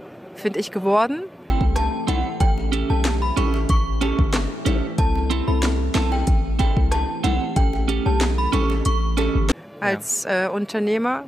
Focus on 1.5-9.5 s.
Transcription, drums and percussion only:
1.61 kick
1.76 cross-stick, closed hi-hat, high bongo
2.08 closed hi-hat, low bongo
2.40 kick, closed hi-hat
2.58 high bongo
2.73 closed hi-hat
3.05 snare, clap, closed hi-hat, high bongo
3.37 closed hi-hat, low bongo
3.54 high bongo
3.69 kick, closed hi-hat
4.01 closed hi-hat, high bongo
4.19 kick
4.33 cross-stick, snare, clap, closed hi-hat, high bongo
4.66 closed hi-hat, low bongo
4.98 kick, closed hi-hat
5.15 high bongo
5.31 closed hi-hat
5.62 snare, clap, closed hi-hat, high bongo
5.95 snare, clap, closed hi-hat, low bongo
6.12 high bongo
6.27 kick, closed hi-hat
6.59 kick, closed hi-hat, high bongo
6.77 kick
6.91 cross-stick, closed hi-hat, high bongo
7.24 closed hi-hat, low bongo
7.56 kick, closed hi-hat
7.73 high bongo
7.89 closed hi-hat
8.20 snare, clap, closed hi-hat, high bongo
8.53 closed hi-hat, low bongo
8.70 high bongo
8.85 closed hi-hat
9.17 closed hi-hat, high bongo

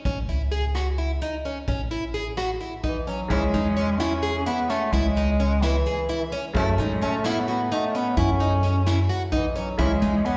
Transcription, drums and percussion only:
0.05 kick, closed hi-hat
0.28 closed hi-hat
0.52 closed hi-hat
0.75 cross-stick, closed hi-hat
0.98 closed hi-hat
1.21 closed hi-hat
1.45 closed hi-hat
1.68 kick, closed hi-hat
1.91 closed hi-hat
2.15 closed hi-hat
2.38 cross-stick, closed hi-hat
2.61 closed hi-hat
2.84 kick, closed hi-hat
3.07 closed hi-hat
3.30 kick, closed hi-hat
3.54 closed hi-hat
3.77 closed hi-hat
4.00 snare, closed hi-hat
4.23 closed hi-hat
4.46 closed hi-hat
4.69 snare, closed hi-hat
4.92 kick, closed hi-hat
5.16 closed hi-hat
5.39 closed hi-hat
5.62 snare, closed hi-hat
5.85 closed hi-hat
6.08 closed hi-hat
6.31 closed hi-hat
6.55 kick, closed hi-hat
6.78 closed hi-hat
7.01 closed hi-hat
7.24 snare, closed hi-hat
7.48 closed hi-hat
7.71 closed hi-hat
7.94 closed hi-hat
8.17 kick, closed hi-hat
8.41 closed hi-hat
8.64 closed hi-hat
8.87 snare, closed hi-hat
9.10 closed hi-hat
9.33 kick, closed hi-hat
9.56 closed hi-hat
9.79 kick, closed hi-hat
10.01 closed hi-hat
10.25 closed hi-hat

